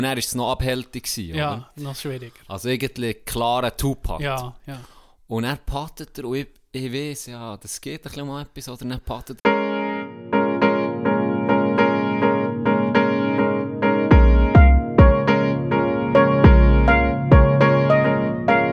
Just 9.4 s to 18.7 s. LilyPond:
<<
  \new Staff \with { instrumentName = "Steel pan" } { \time 4/4 \key bes \minor \tempo 4 = 103 r1 | r1 | r8. f''16 r8 des''16 r4. r16 des''16 r16 | r8. f''16 r8 des''16 r16 des''16 r16 ees''16 r8. f''16 r16 | }
  \new Staff \with { instrumentName = "Grand piano" } { \time 4/4 \key bes \minor <aes des' bes'>4 r8 <aes des' bes'>16 r16 <aes des' bes'>16 r8 <aes des' bes'>8. <aes des' bes'>8 | <aes des' bes'>8. <aes des' bes'>16 r8 <aes des' bes'>16 r16 <aes des' bes'>8. <aes des' bes'>16 r8 <aes des' bes'>16 r16 | <aes des' bes'>4 r8 <aes des' bes'>16 r16 <aes des' bes'>16 r8 <aes des' bes'>8. <aes des' bes'>8 | <aes des' bes'>8. <aes des' bes'>16 r8 <aes des' bes'>16 r16 <aes des' bes'>8. <aes des' bes'>16 r8 <aes des' bes'>16 r16 | }
  \new Staff \with { instrumentName = "Ambient pad" } { \time 4/4 \key bes \minor << { <aes bes des' bes'>1~ | <aes bes des' bes'>1 | <des f aes f'>1~ | <des f aes f'>1 | } \\ { f'1 | ees'1 | bes1~ | bes1 | } >> }
  \new Staff \with { instrumentName = "808-style bass" } { \clef bass \time 4/4 \key bes \minor r1 | r1 | bes,,8. c,8 r16 bes,,16 r2 r16 | bes,,8. c,8 r16 bes,,16 r2 r16 | }
>>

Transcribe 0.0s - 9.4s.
er ist es noch abhältig gewesen, Ja, oder? noch schwieriger. Also irgendwie klarer Two-Putt. Ja, ja. Und er pattet er und ich, ich weiss, ja, das geht ein bisschen um etwas, oder dann pattet